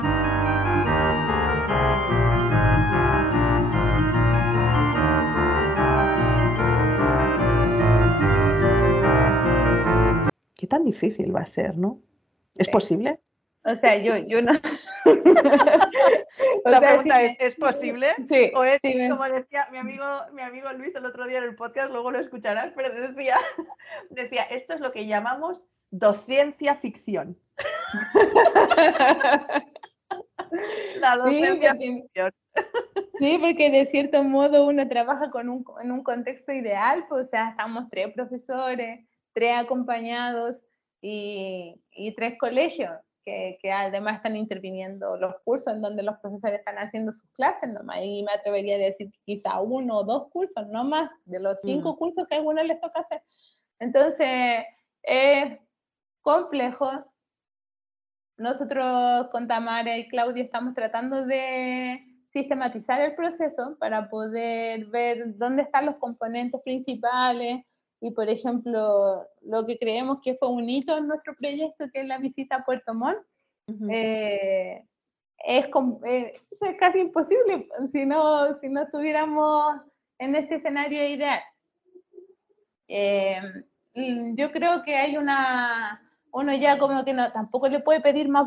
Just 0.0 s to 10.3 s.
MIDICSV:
0, 0, Header, 1, 2, 480
1, 0, Start_track
1, 0, Key_signature, -3, "major"
1, 0, Tempo, 818554
1, 18, Time_signature, 4, 2, 24, 8
1, 6038, End_track
2, 0, Start_track
2, 0, Title_t, "Pipe organ"
2, 0, Program_c, 0, 19
2, 15, Note_on_c, 0, 31, 62
2, 16, Note_on_c, 0, 82, 70
2, 17, Note_on_c, 0, 43, 67
2, 17, Note_on_c, 0, 63, 83
2, 121, Note_off_c, 0, 82, 0
2, 139, Note_on_c, 0, 80, 67
2, 244, Note_off_c, 0, 80, 0
2, 262, Note_on_c, 0, 79, 67
2, 330, Note_off_c, 0, 63, 0
2, 366, Note_off_c, 0, 79, 0
2, 379, Note_on_c, 0, 65, 69
2, 381, Note_on_c, 0, 80, 63
2, 433, Note_off_c, 0, 31, 0
2, 434, Note_off_c, 0, 43, 0
2, 484, Note_off_c, 0, 65, 0
2, 485, Note_off_c, 0, 80, 0
2, 500, Note_on_c, 0, 51, 64
2, 501, Note_on_c, 0, 39, 65
2, 501, Note_on_c, 0, 67, 80
2, 501, Note_on_c, 0, 82, 64
2, 650, Note_off_c, 0, 51, 0
2, 651, Note_off_c, 0, 39, 0
2, 651, Note_off_c, 0, 67, 0
2, 744, Note_on_c, 0, 38, 64
2, 745, Note_on_c, 0, 50, 66
2, 745, Note_on_c, 0, 68, 77
2, 848, Note_off_c, 0, 68, 0
2, 865, Note_on_c, 0, 70, 83
2, 893, Note_off_c, 0, 38, 0
2, 893, Note_off_c, 0, 50, 0
2, 916, Note_off_c, 0, 82, 0
2, 968, Note_off_c, 0, 70, 0
2, 983, Note_on_c, 0, 68, 83
2, 984, Note_on_c, 0, 48, 67
2, 985, Note_on_c, 0, 36, 67
2, 985, Note_on_c, 0, 84, 70
2, 1132, Note_off_c, 0, 68, 0
2, 1133, Note_off_c, 0, 48, 0
2, 1134, Note_off_c, 0, 36, 0
2, 1227, Note_on_c, 0, 46, 72
2, 1227, Note_on_c, 0, 67, 83
2, 1228, Note_on_c, 0, 34, 73
2, 1329, Note_off_c, 0, 67, 0
2, 1349, Note_on_c, 0, 65, 82
2, 1375, Note_off_c, 0, 46, 0
2, 1376, Note_off_c, 0, 34, 0
2, 1398, Note_off_c, 0, 84, 0
2, 1451, Note_off_c, 0, 65, 0
2, 1468, Note_on_c, 0, 63, 79
2, 1469, Note_on_c, 0, 32, 66
2, 1469, Note_on_c, 0, 44, 68
2, 1470, Note_on_c, 0, 80, 76
2, 1616, Note_off_c, 0, 63, 0
2, 1617, Note_off_c, 0, 32, 0
2, 1617, Note_off_c, 0, 44, 0
2, 1705, Note_on_c, 0, 48, 61
2, 1706, Note_on_c, 0, 65, 84
2, 1707, Note_on_c, 0, 36, 67
2, 1809, Note_off_c, 0, 65, 0
2, 1825, Note_on_c, 0, 63, 79
2, 1854, Note_off_c, 0, 48, 0
2, 1856, Note_off_c, 0, 36, 0
2, 1882, Note_off_c, 0, 80, 0
2, 1928, Note_off_c, 0, 63, 0
2, 1949, Note_on_c, 0, 62, 80
2, 1949, Note_on_c, 0, 82, 73
2, 1950, Note_on_c, 0, 46, 69
2, 1951, Note_on_c, 0, 34, 70
2, 2096, Note_off_c, 0, 62, 0
2, 2096, Note_off_c, 0, 82, 0
2, 2097, Note_off_c, 0, 46, 0
2, 2098, Note_off_c, 0, 34, 0
2, 2184, Note_on_c, 0, 84, 70
2, 2186, Note_on_c, 0, 32, 67
2, 2186, Note_on_c, 0, 44, 66
2, 2186, Note_on_c, 0, 65, 81
2, 2288, Note_off_c, 0, 65, 0
2, 2303, Note_on_c, 0, 63, 77
2, 2332, Note_off_c, 0, 84, 0
2, 2334, Note_off_c, 0, 32, 0
2, 2334, Note_off_c, 0, 44, 0
2, 2407, Note_off_c, 0, 63, 0
2, 2424, Note_on_c, 0, 34, 72
2, 2424, Note_on_c, 0, 82, 70
2, 2425, Note_on_c, 0, 46, 66
2, 2425, Note_on_c, 0, 65, 85
2, 2527, Note_off_c, 0, 82, 0
2, 2539, Note_on_c, 0, 80, 71
2, 2571, Note_off_c, 0, 34, 0
2, 2572, Note_off_c, 0, 46, 0
2, 2643, Note_off_c, 0, 80, 0
2, 2660, Note_on_c, 0, 82, 71
2, 2661, Note_on_c, 0, 38, 68
2, 2661, Note_on_c, 0, 50, 67
2, 2732, Note_off_c, 0, 65, 0
2, 2764, Note_off_c, 0, 82, 0
2, 2778, Note_on_c, 0, 84, 78
2, 2779, Note_on_c, 0, 62, 81
2, 2809, Note_off_c, 0, 38, 0
2, 2809, Note_off_c, 0, 50, 0
2, 2882, Note_off_c, 0, 84, 0
2, 2883, Note_off_c, 0, 62, 0
2, 2897, Note_on_c, 0, 39, 73
2, 2898, Note_on_c, 0, 51, 68
2, 2898, Note_on_c, 0, 63, 88
2, 2898, Note_on_c, 0, 82, 76
2, 3046, Note_off_c, 0, 39, 0
2, 3047, Note_off_c, 0, 51, 0
2, 3047, Note_off_c, 0, 63, 0
2, 3133, Note_on_c, 0, 38, 70
2, 3133, Note_on_c, 0, 50, 68
2, 3134, Note_on_c, 0, 65, 88
2, 3239, Note_off_c, 0, 65, 0
2, 3253, Note_on_c, 0, 67, 83
2, 3283, Note_off_c, 0, 38, 0
2, 3283, Note_off_c, 0, 50, 0
2, 3309, Note_off_c, 0, 82, 0
2, 3358, Note_off_c, 0, 67, 0
2, 3376, Note_on_c, 0, 36, 74
2, 3376, Note_on_c, 0, 63, 87
2, 3376, Note_on_c, 0, 80, 74
2, 3377, Note_on_c, 0, 48, 69
2, 3480, Note_off_c, 0, 80, 0
2, 3496, Note_on_c, 0, 79, 74
2, 3524, Note_off_c, 0, 36, 0
2, 3525, Note_off_c, 0, 48, 0
2, 3599, Note_off_c, 0, 79, 0
2, 3619, Note_on_c, 0, 34, 73
2, 3620, Note_on_c, 0, 46, 69
2, 3620, Note_on_c, 0, 82, 75
2, 3721, Note_off_c, 0, 82, 0
2, 3739, Note_on_c, 0, 84, 74
2, 3766, Note_off_c, 0, 34, 0
2, 3767, Note_off_c, 0, 46, 0
2, 3787, Note_off_c, 0, 63, 0
2, 3840, Note_off_c, 0, 84, 0
2, 3853, Note_on_c, 0, 38, 75
2, 3853, Note_on_c, 0, 65, 73
2, 3854, Note_on_c, 0, 50, 76
2, 3854, Note_on_c, 0, 70, 84
2, 3957, Note_off_c, 0, 65, 0
2, 3974, Note_on_c, 0, 63, 67
2, 4002, Note_off_c, 0, 38, 0
2, 4003, Note_off_c, 0, 50, 0
2, 4077, Note_off_c, 0, 63, 0
2, 4090, Note_on_c, 0, 62, 67
2, 4091, Note_on_c, 0, 36, 65
2, 4093, Note_on_c, 0, 48, 70
2, 4164, Note_off_c, 0, 70, 0
2, 4195, Note_off_c, 0, 62, 0
2, 4206, Note_on_c, 0, 72, 85
2, 4207, Note_on_c, 0, 63, 71
2, 4240, Note_off_c, 0, 36, 0
2, 4242, Note_off_c, 0, 48, 0
2, 4313, Note_off_c, 0, 63, 0
2, 4313, Note_off_c, 0, 72, 0
2, 4327, Note_on_c, 0, 46, 72
2, 4328, Note_on_c, 0, 74, 87
2, 4329, Note_on_c, 0, 65, 76
2, 4330, Note_on_c, 0, 34, 70
2, 4477, Note_off_c, 0, 46, 0
2, 4478, Note_off_c, 0, 74, 0
2, 4479, Note_off_c, 0, 34, 0
2, 4568, Note_on_c, 0, 33, 68
2, 4568, Note_on_c, 0, 45, 72
2, 4569, Note_on_c, 0, 75, 90
2, 4673, Note_off_c, 0, 75, 0
2, 4691, Note_on_c, 0, 77, 93
2, 4717, Note_off_c, 0, 33, 0
2, 4717, Note_off_c, 0, 45, 0
2, 4741, Note_off_c, 0, 65, 0
2, 4794, Note_off_c, 0, 77, 0
2, 4810, Note_on_c, 0, 75, 92
2, 4811, Note_on_c, 0, 31, 75
2, 4811, Note_on_c, 0, 43, 75
2, 4813, Note_on_c, 0, 67, 78
2, 4835, Note_off_c, 0, 75, 0
2, 4853, Note_on_c, 0, 77, 75
2, 4893, Note_off_c, 0, 77, 0
2, 4893, Note_on_c, 0, 75, 91
2, 4959, Note_off_c, 0, 31, 0
2, 4959, Note_off_c, 0, 43, 0
2, 4990, Note_off_c, 0, 75, 0
2, 5049, Note_on_c, 0, 46, 81
2, 5051, Note_on_c, 0, 34, 77
2, 5053, Note_on_c, 0, 74, 94
2, 5154, Note_off_c, 0, 74, 0
2, 5169, Note_on_c, 0, 72, 91
2, 5198, Note_off_c, 0, 46, 0
2, 5200, Note_off_c, 0, 34, 0
2, 5224, Note_off_c, 0, 67, 0
2, 5272, Note_off_c, 0, 72, 0
2, 5288, Note_on_c, 0, 48, 82
2, 5289, Note_on_c, 0, 70, 94
2, 5290, Note_on_c, 0, 36, 81
2, 5290, Note_on_c, 0, 63, 84
2, 5438, Note_off_c, 0, 48, 0
2, 5439, Note_off_c, 0, 70, 0
2, 5440, Note_off_c, 0, 36, 0
2, 5538, Note_on_c, 0, 72, 85
2, 5539, Note_on_c, 0, 34, 72
2, 5539, Note_on_c, 0, 46, 73
2, 5639, Note_off_c, 0, 72, 0
2, 5654, Note_on_c, 0, 70, 88
2, 5686, Note_off_c, 0, 34, 0
2, 5686, Note_off_c, 0, 46, 0
2, 5705, Note_off_c, 0, 63, 0
2, 5757, Note_off_c, 0, 70, 0
2, 5774, Note_on_c, 0, 65, 83
2, 5775, Note_on_c, 0, 69, 92
2, 5776, Note_on_c, 0, 33, 78
2, 5776, Note_on_c, 0, 45, 81
2, 5923, Note_off_c, 0, 65, 0
2, 5923, Note_off_c, 0, 69, 0
2, 5924, Note_off_c, 0, 33, 0
2, 5924, Note_off_c, 0, 45, 0
2, 6017, Note_on_c, 0, 43, 69
2, 6018, Note_on_c, 0, 67, 75
2, 6019, Note_on_c, 0, 31, 75
2, 6019, Note_on_c, 0, 72, 91
2, 6038, Note_off_c, 0, 31, 0
2, 6038, Note_off_c, 0, 43, 0
2, 6038, Note_off_c, 0, 67, 0
2, 6038, Note_off_c, 0, 72, 0
2, 6038, End_track
0, 0, End_of_file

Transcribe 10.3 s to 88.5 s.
¿Qué tan difícil va a ser, no? ¿Es posible? O sea, yo, yo no. La pregunta es, ¿es posible? Sí, o es, como decía mi amigo, mi amigo Luis el otro día en el podcast, luego lo escucharás, pero decía, decía, esto es lo que llamamos docencia ficción. La docencia ficción. Sí, porque de cierto modo uno trabaja con un, en un contexto ideal, pues, o sea, estamos tres profesores, tres acompañados y, y tres colegios que, que, además están interviniendo los cursos en donde los profesores están haciendo sus clases, nomás, y me atrevería a decir quizá uno o dos cursos, no más, de los cinco mm. cursos que a algunos les toca hacer. Entonces, es complejo. Nosotros con Tamara y Claudia estamos tratando de sistematizar el proceso para poder ver dónde están los componentes principales y, por ejemplo, lo que creemos que fue un hito en nuestro proyecto, que es la visita a Puerto Montt, eh, es, eh, es, casi imposible si no, si no estuviéramos en este escenario ideal. Eh, yo creo que hay una, uno ya como que no, tampoco le puede pedir más